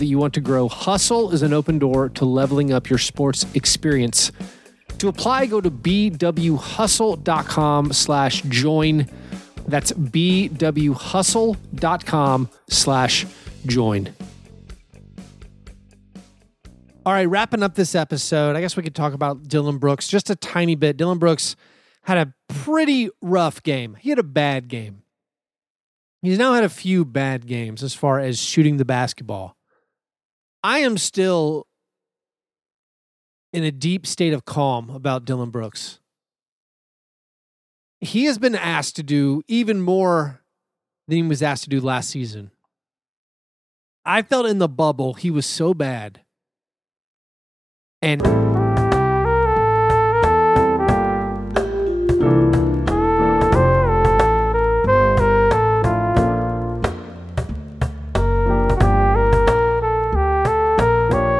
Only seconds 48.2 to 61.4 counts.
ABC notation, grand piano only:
X:1
M:4/4
L:1/8
Q:"Swing 16ths" 1/4=91
K:F
V:1 name="Grand piano"
[G,CEA]3 z4 [G,CEA] | [G,B,FA]3 z [D,E,B,DA]2 z [E,B,DA] | [F,A,DG]3 z4 [F,A,DE] | [F,B,_D=DA]3 z4 [F,B,DG] |
[F,B,DG]3 z4 [F,B,DG] |]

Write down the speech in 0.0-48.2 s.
that you want to grow, Hustle is an open door to leveling up your sports experience. To apply, go to bwhustle.com slash join. That's bwhustle.com slash join. All right, wrapping up this episode, I guess we could talk about Dillon Brooks just a tiny bit. Dillon Brooks had a pretty rough game. He had a bad game. He's now had a few bad games as far as shooting the basketball. I am still in a deep state of calm about Dillon Brooks. He has been asked to do even more than he was asked to do last season. I felt in the bubble he was so bad and